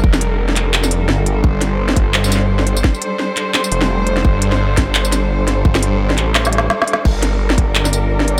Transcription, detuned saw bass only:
X:1
M:4/4
L:1/8
Q:"Swing 16ths" 1/4=171
K:Gm
V:1 name="Detuned saw bass" clef=bass
F,,,6 G,,,2 | G,,,6 G,,,2 | z4 z F,,,3 | G,,,6 G,,,2 |
G,,,3 A,,,3 z2 | G,,,6 G,,,2 |]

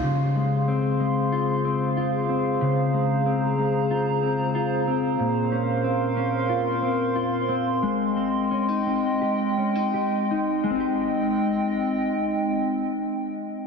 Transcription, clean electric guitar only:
X:1
M:4/4
L:1/16
Q:1/4=92
K:Ab
V:1 name="Clean electric guitar"
D,2 A,2 C2 A,2 F2 C2 F2 C2 | D,2 A,2 C2 A,2 F2 C2 F2 C2 | B,,2 D2 C2 D2 F2 C2 F2 C2 | A,2 C2 D E C2 G2 D E G2 E2 |
[A,CEG]16 |]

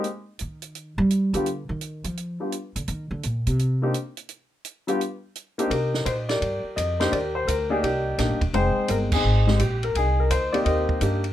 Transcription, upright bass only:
X:1
M:4/4
L:1/8
Q:"Swing" 1/4=170
K:Cm
V:1 name="Upright bass" clef=bass
z2 E,3 G,2 D,- | D, E,2 F,2 z2 D, | E, D, B,, C,3 z2 | z8 |
C,2 B,,2 G,, z F,,2 | E,,2 D,,2 C,,2 (3B,,, G,,, E,,, | F,,, z G,,,2 A,,,2 B,,,2 | C,,2 D,,2 E,,2 G,,2 |]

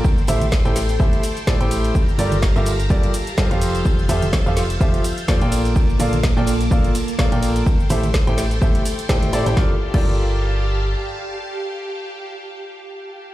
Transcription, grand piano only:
X:1
M:4/4
L:1/16
Q:"Swing 16ths" 1/4=126
K:Gdor
V:1 name="Grand piano"
z2 [A,EGAce] z2 [A,EGAcg] z2 [A,EGAce]2 z2 [A,EGAcd] [A,EGAcg]3 | z2 [G,FGABd] z2 [G,FGABe] z2 [G,FGABd]2 z2 [F,FGABc] [F,FGAcf]3- | [F,FGAcf]2 [F,FGAce] z2 [F,FGAcf] z2 [F,FGAce]2 z2 [B,FGAcd] [B,FABdg]3- | [B,FABdg]2 [B,FABdf] z2 [B,FABdg] z2 [B,FABdf]2 z2 [B,FABdf] [B,FABdg]3 |
z2 [A,EGAce] z2 [A,EGAcg] z2 [A,EGAce]2 z2 [A,EGAcg]2 [EGAcd] [EGAcg] | [FGABd] z2 [FGABd]12- [FGABd]- | [FGABd]16 |]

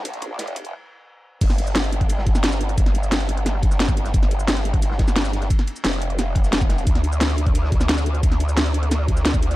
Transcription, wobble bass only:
X:1
M:4/4
L:1/8
Q:1/4=176
K:Fmix
V:1 name="Wobble bass" clef=bass
B,,,2 F,,,2 z4 | G,,,8 | G,,,8 | G,,,8 |
z2 F,,,6 | D,,8 | D,,8 |]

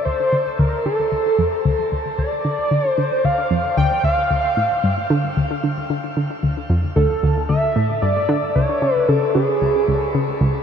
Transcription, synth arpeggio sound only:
X:1
M:4/4
L:1/8
Q:1/4=113
K:Dm
V:1 name="Synth arpeggio sound" clef=bass
D,, D, D,, D, D,, F,, D,, D,, | D,, D, D, D, D,, F,, D,, D,, | D,, A,, G,, D, D,, D, D, D, | D,, F,, D,, D,, D,, A,, G,, D, |
^C,, ^C, C, C, C,, C,, C, C,, |]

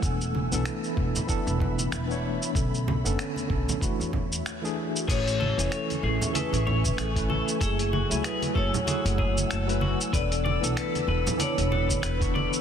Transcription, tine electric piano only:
X:1
M:4/4
L:1/16
Q:"Swing 16ths" 1/4=95
K:A
V:1 name="Tine electric piano"
[E,B,DA]3 [E,B,DA]3 [E,B,DA]2 [E,B,DA]2 [E,B,DB]3 [E,B,Dc]3 | [D,B,CA]3 [D,B,CA]3 [D,B,CA]2 [E,A,DF]2 z3 [E,A,DG]3 | [E,A,CG]3 [E,A,Cg]3 [E,A,CG]2 [E,A,CG]2 [E,A,C]3 [E,A,CB]3 | [F,A,Eg]3 [F,A,Eg]3 [F,A,EG]2 [F,A,EG]2 [F,A,E]3 [F,A,EB]3 |
[E,B,DA]3 [E,B,DA]3 [E,B,DA]2 [E,B,DA]2 [E,B,DB]3 [E,B,Dc']3 |]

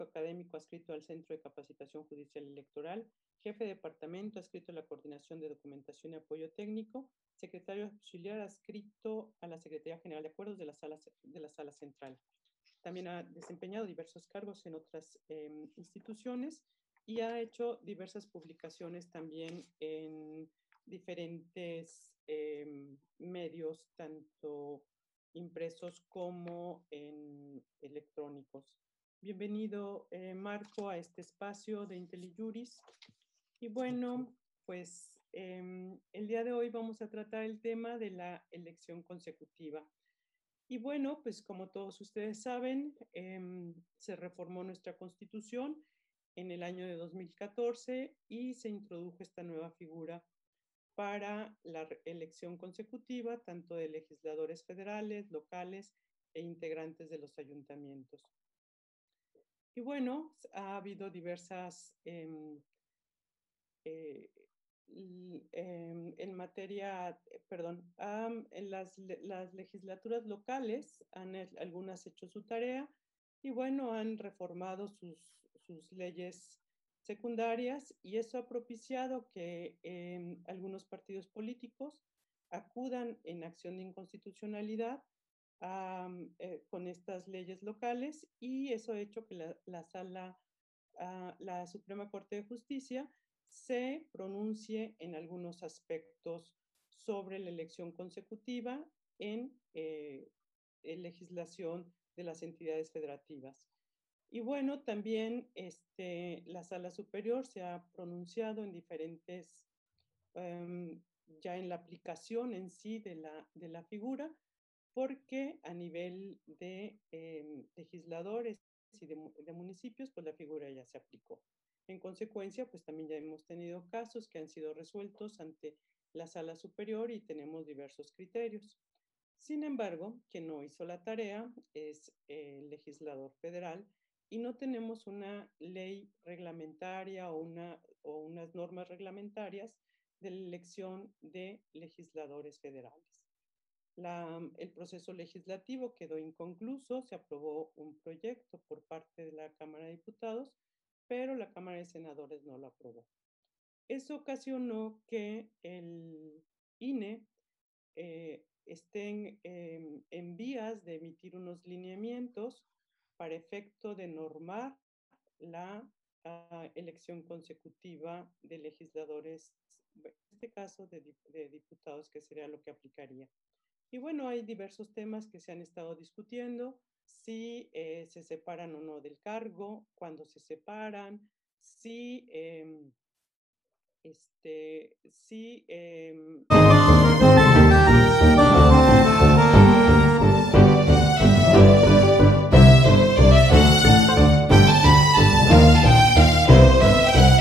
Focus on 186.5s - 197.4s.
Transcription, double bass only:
X:1
M:3/4
L:1/8
Q:1/4=181
K:Gm
V:1 name="Double bass" clef=bass
_A,,, z E,, z A,,, ^C,, | E,, z B,,, z E,, C,, | D,, z A,,, z D,, z | G,,, z D,, z G,,, z |
[K:G] G,,, z D,, z G,,, =F,,, | G,,, z G,,, z G,,, z | C,, z G,,, z C,, z | D,, z A,,, z D,, z |
G,,, z D,, z G,,, ^C,, | _E,, z _B,,, z E,, z | C,, z G,,, z C,, z |]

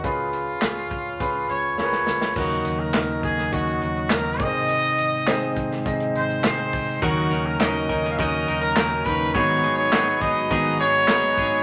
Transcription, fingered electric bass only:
X:1
M:4/4
L:1/8
Q:1/4=103
K:Ebm
V:1 name="Fingered electric bass" clef=bass
z2 D,, D,, D,, D,, D,, D,, | E,, E,, E,, E,, E,, E,, E,, A,,,- | A,,, A,,, A,,, A,,, A,,, A,,, A,,, A,,, | E,, E,, E,, E,, E,, E,, E,, E,, |
A,,, A,,, A,,, A,,, A,,, A,,, A,,, A,,, |]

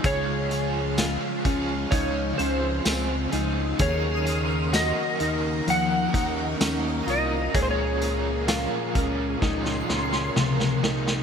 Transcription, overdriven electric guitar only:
X:1
M:4/4
L:1/8
Q:1/4=64
K:Db
V:1 name="Overdriven electric guitar"
[D,A,FA] [FA] [A,FA] [FA] [D,A,FA] [CFA] [A,CFA] [CFA] | [E,G,DEB] [DEB] [G,DEB] [DEB] [E,G,DEB] [DEB] [G,DEB] [DEB] | [D,F,A,FB] [A,FB] [F,A,FB] [A,FB] [D,F,A,FB] [A,FB] [F,A,FB] [A,FB] |]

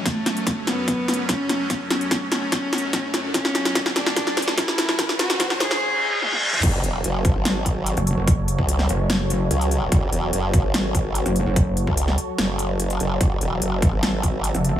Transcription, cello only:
X:1
M:4/4
L:1/8
Q:1/4=146
K:F#m
V:1 name="Cello"
A,3 B,3 C2- | C C2 C4- C | C3 D3 E2- | E F2 G4- G |
z8 | z8 | z8 | z8 |
z8 |]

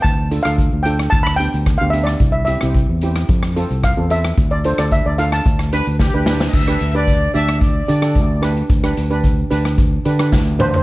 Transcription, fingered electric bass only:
X:1
M:4/4
L:1/16
Q:1/4=111
K:Gmix
V:1 name="Fingered electric bass" clef=bass
D,,3 D,,2 D,,3 D,,3 D,,2 D,,3 | C,,3 C,,2 E,,3 F,,3 C,,2 E,,3 | D,,3 D,,2 D,,3 D,,3 D,,2 D,,3 | D,,2 D,,4 D,,4 D,2 D,,4 |
D,,2 D,,4 D,,4 D,2 D,,4 |]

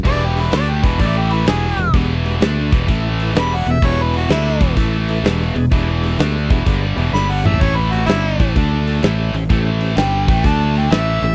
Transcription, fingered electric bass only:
X:1
M:4/4
L:1/8
Q:"Swing" 1/4=127
K:A
V:1 name="Fingered electric bass" clef=bass
E,,,2 D,, E,,, A,,,2 E,,, E,,, | E,,,2 D,, E,,, A,,,2 E,,, E,,, | E,,,2 D,, E,,, A,,,2 E,,, E,,, | E,,,2 D,, E,,, =G,,, E,,, G,,, A,,, |
A,,,2 =G,,, A,,, D,,2 A,,, A,,, | A,,,2 =G,,, A,,, D,,2 A,,, A,,, |]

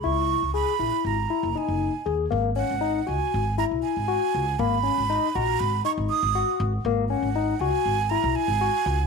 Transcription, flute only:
X:1
M:9/8
L:1/8
Q:3/8=79
K:G#m
V:1 name="Flute"
c'2 b2 a2 g2 z | z f2 g2 a g3 | b3 a b c' d'2 z | z f2 g2 a g3 |]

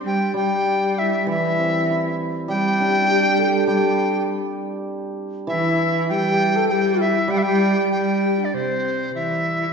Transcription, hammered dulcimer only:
X:1
M:4/4
L:1/8
Q:1/4=99
K:none
V:1 name="Hammered dulcimer" clef=bass
z G,3 E, C E2 | G, D G A G,4- | G,2 E,6 | G,6 z2 |]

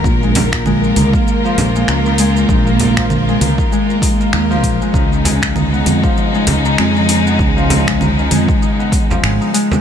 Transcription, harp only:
X:1
M:4/4
L:1/16
Q:"Swing 16ths" 1/4=98
K:A#phr
V:1 name="Harp" clef=bass
z G, D, D, G, z D A, z E, z G, D, D, G, z | D A, z E, z G, D, D, G, z D A, z E, z G, | D, D, G, z D B, z E, z G, D, D, G, z D B, | z E, z G, D, D, G, z D B, z E, G, D G, z |]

